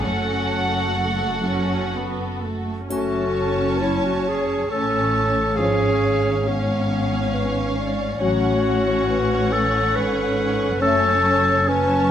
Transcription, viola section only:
0.03 0.90 A3 soft
0.03 0.88 C#4 soft
0.99 1.44 A3 soft
1.47 1.95 C#4 soft
1.95 2.43 B3 soft
2.43 2.91 A3 soft
2.90 4.66 C#4 soft
4.69 5.55 C#4 soft
5.57 6.46 C#4 soft
6.48 8.18 C#4 soft
8.21 10.77 C#4 soft
10.80 11.66 C#4 soft
11.67 12.11 C#4 soft

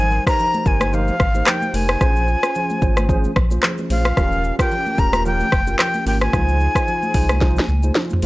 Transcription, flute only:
0.00 0.24 G#5 loud
0.28 0.69 A#5 loud
0.67 0.96 G#5 loud
0.94 1.50 F5 loud
1.48 1.77 G5 loud
1.75 3.37 G#5 loud
3.91 4.56 F5 loud
4.60 5.01 G5 loud
4.99 5.26 A#5 loud
5.27 5.76 G5 loud
5.80 6.05 G5 loud
6.07 6.21 G5 medium
6.22 7.92 G#5 loud

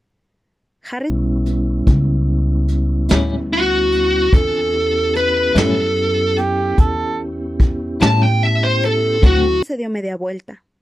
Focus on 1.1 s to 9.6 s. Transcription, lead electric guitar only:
3.53 4.31 F#4 medium
4.34 5.13 A4 medium
5.17 5.55 B4 medium
5.58 6.36 A4 medium
8.02 8.21 A5 medium
8.23 8.42 G5 medium
8.43 8.62 E5 medium
8.64 8.82 C5 medium
8.85 9.23 A4 medium
9.26 9.63 F#4 medium

